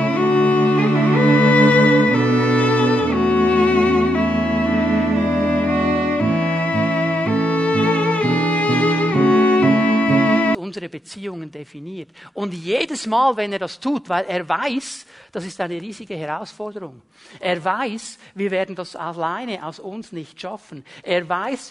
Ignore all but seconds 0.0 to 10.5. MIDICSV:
0, 0, Header, 1, 5, 480
1, 0, Start_track
1, 0, Key_signature, 3, "major"
1, 0, Tempo, 977199
1, 85, Time_signature, 3, 2, 24, 8
1, 1531, Tempo, 1029160
1, 2971, Tempo, 1063830
1, 3451, Tempo, 943396
1, 5120, End_track
2, 0, Start_track
2, 0, Title_t, "Cello"
2, 0, Program_c, 0, 42
2, 0, Note_on_c, 0, 64, 63
2, 83, Note_on_c, 0, 66, 63
2, 91, Note_off_c, 0, 64, 0
2, 384, Note_on_c, 0, 68, 47
2, 392, Note_off_c, 0, 66, 0
2, 425, Note_on_c, 0, 66, 48
2, 433, Note_off_c, 0, 68, 0
2, 468, Note_on_c, 0, 64, 50
2, 476, Note_off_c, 0, 66, 0
2, 525, Note_on_c, 0, 66, 50
2, 532, Note_off_c, 0, 64, 0
2, 569, Note_on_c, 0, 71, 66
2, 576, Note_off_c, 0, 66, 0
2, 1051, Note_on_c, 0, 69, 59
2, 1058, Note_off_c, 0, 71, 0
2, 1538, Note_on_c, 0, 66, 61
2, 1545, Note_off_c, 0, 69, 0
2, 2012, Note_on_c, 0, 64, 46
2, 2019, Note_off_c, 0, 66, 0
2, 2491, Note_off_c, 0, 64, 0
2, 2493, Note_on_c, 0, 62, 49
2, 2969, Note_on_c, 0, 64, 54
2, 2976, Note_off_c, 0, 62, 0
2, 3455, Note_on_c, 0, 69, 56
2, 3462, Note_off_c, 0, 64, 0
2, 3930, Note_on_c, 0, 68, 64
2, 3938, Note_off_c, 0, 69, 0
2, 4408, Note_on_c, 0, 66, 63
2, 4416, Note_off_c, 0, 68, 0
2, 4653, Note_on_c, 0, 64, 63
2, 4661, Note_off_c, 0, 66, 0
2, 5120, Note_off_c, 0, 64, 0
2, 5120, End_track
3, 0, Start_track
3, 0, Title_t, "Cello"
3, 0, Program_c, 1, 42
3, 0, Note_on_c, 1, 61, 38
3, 81, Note_off_c, 1, 61, 0
3, 84, Note_on_c, 1, 62, 47
3, 1023, Note_off_c, 1, 62, 0
3, 1046, Note_on_c, 1, 62, 36
3, 1531, Note_on_c, 1, 61, 35
3, 1538, Note_off_c, 1, 62, 0
3, 2007, Note_off_c, 1, 61, 0
3, 2010, Note_on_c, 1, 61, 34
3, 2248, Note_on_c, 1, 62, 37
3, 2255, Note_off_c, 1, 61, 0
3, 2485, Note_on_c, 1, 64, 37
3, 2492, Note_off_c, 1, 62, 0
3, 2726, Note_off_c, 1, 64, 0
3, 2731, Note_on_c, 1, 66, 35
3, 2967, Note_off_c, 1, 66, 0
3, 2980, Note_on_c, 1, 61, 34
3, 3212, Note_off_c, 1, 61, 0
3, 3219, Note_on_c, 1, 61, 31
3, 3449, Note_off_c, 1, 61, 0
3, 3458, Note_on_c, 1, 61, 31
3, 3698, Note_off_c, 1, 61, 0
3, 3709, Note_on_c, 1, 61, 35
3, 3940, Note_off_c, 1, 61, 0
3, 3951, Note_on_c, 1, 62, 37
3, 4177, Note_off_c, 1, 62, 0
3, 4180, Note_on_c, 1, 62, 35
3, 4414, Note_off_c, 1, 62, 0
3, 4421, Note_on_c, 1, 61, 42
3, 4646, Note_off_c, 1, 61, 0
3, 4650, Note_on_c, 1, 61, 43
3, 4886, Note_off_c, 1, 61, 0
3, 4890, Note_on_c, 1, 61, 41
3, 5120, Note_off_c, 1, 61, 0
3, 5120, End_track
4, 0, Start_track
4, 0, Title_t, "Cello"
4, 0, Program_c, 2, 42
4, 0, Note_on_c, 2, 57, 35
4, 77, Note_off_c, 2, 57, 0
4, 86, Note_on_c, 2, 57, 45
4, 1038, Note_on_c, 2, 59, 36
4, 1045, Note_off_c, 2, 57, 0
4, 1527, Note_off_c, 2, 59, 0
4, 1532, Note_on_c, 2, 57, 35
4, 2002, Note_off_c, 2, 57, 0
4, 2021, Note_on_c, 2, 57, 34
4, 2494, Note_on_c, 2, 56, 30
4, 2501, Note_off_c, 2, 57, 0
4, 2872, Note_off_c, 2, 56, 0
4, 2977, Note_on_c, 2, 52, 37
4, 3211, Note_off_c, 2, 52, 0
4, 3214, Note_on_c, 2, 52, 30
4, 3446, Note_off_c, 2, 52, 0
4, 3455, Note_on_c, 2, 52, 36
4, 3691, Note_off_c, 2, 52, 0
4, 3694, Note_on_c, 2, 52, 30
4, 3932, Note_off_c, 2, 52, 0
4, 3939, Note_on_c, 2, 52, 34
4, 4174, Note_off_c, 2, 52, 0
4, 4179, Note_on_c, 2, 52, 38
4, 4409, Note_off_c, 2, 52, 0
4, 4412, Note_on_c, 2, 57, 45
4, 4644, Note_off_c, 2, 57, 0
4, 4647, Note_on_c, 2, 57, 39
4, 4885, Note_off_c, 2, 57, 0
4, 4887, Note_on_c, 2, 57, 45
4, 5119, Note_off_c, 2, 57, 0
4, 5120, End_track
5, 0, Start_track
5, 0, Title_t, "Cello"
5, 0, Program_c, 3, 42
5, 0, Note_on_c, 3, 49, 36
5, 68, Note_off_c, 3, 49, 0
5, 89, Note_on_c, 3, 50, 47
5, 1025, Note_off_c, 3, 50, 0
5, 1047, Note_on_c, 3, 47, 41
5, 1522, Note_off_c, 3, 47, 0
5, 1534, Note_on_c, 3, 40, 39
5, 2853, Note_off_c, 3, 40, 0
5, 2972, Note_on_c, 3, 45, 38
5, 3008, Note_off_c, 3, 45, 0
5, 3211, Note_on_c, 3, 45, 36
5, 3247, Note_off_c, 3, 45, 0
5, 3446, Note_on_c, 3, 45, 37
5, 3486, Note_off_c, 3, 45, 0
5, 3693, Note_on_c, 3, 45, 37
5, 3733, Note_off_c, 3, 45, 0
5, 3941, Note_on_c, 3, 47, 42
5, 3982, Note_off_c, 3, 47, 0
5, 4173, Note_on_c, 3, 47, 40
5, 4214, Note_off_c, 3, 47, 0
5, 4406, Note_on_c, 3, 49, 48
5, 4447, Note_off_c, 3, 49, 0
5, 4650, Note_on_c, 3, 49, 50
5, 4690, Note_off_c, 3, 49, 0
5, 4887, Note_on_c, 3, 49, 47
5, 4928, Note_off_c, 3, 49, 0
5, 5120, End_track
0, 0, End_of_file